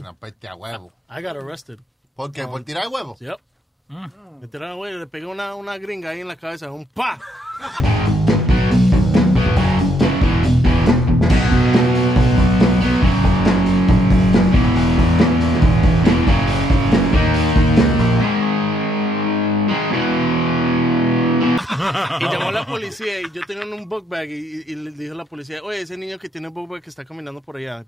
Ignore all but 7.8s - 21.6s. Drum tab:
CC |----------------|----------------|x---------------|----------------|
HH |o-o-o-o-o-o-o-o-|o-o-o-o-o-o-o---|--o-o-o-o-o-o-o-|o-o-o-o-o-o-o-o-|
SD |----o-------o---|----o-------o--o|----o-------o---|----o-------o---|
BD |o-----o---o---oo|o-----o---o---o-|o-o-----o-o-----|o-o-----o-o---o-|

CC |----------------|----------------|----------------|----------------|
HH |o-o-o-o-o-o-o-o-|o-o-o-o-o-o-o-o-|----------------|----------------|
SD |----o--o----o---|----o-------o---|----------------|----------------|
BD |--o-----o-o---o-|--o---o---o-----|----------------|----------------|